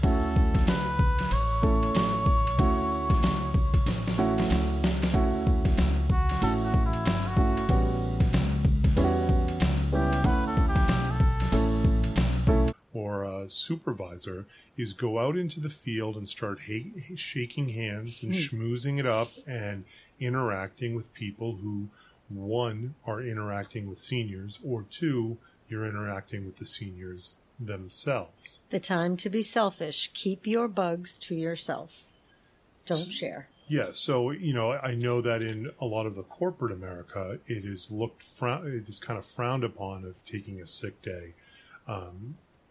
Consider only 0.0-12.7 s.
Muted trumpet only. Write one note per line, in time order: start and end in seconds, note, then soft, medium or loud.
0.06 0.64 A4 medium
0.69 1.34 B4 loud
1.33 4.51 C#5 loud
6.12 6.40 F#4 medium
6.43 6.53 A4 medium
6.65 6.84 F#4 medium
6.86 7.29 E4 medium
7.28 7.91 F#4 medium
9.95 10.27 G4 medium
10.26 10.47 B4 loud
10.47 10.66 A4 medium
10.69 11.13 G4 medium
11.11 11.74 A4 medium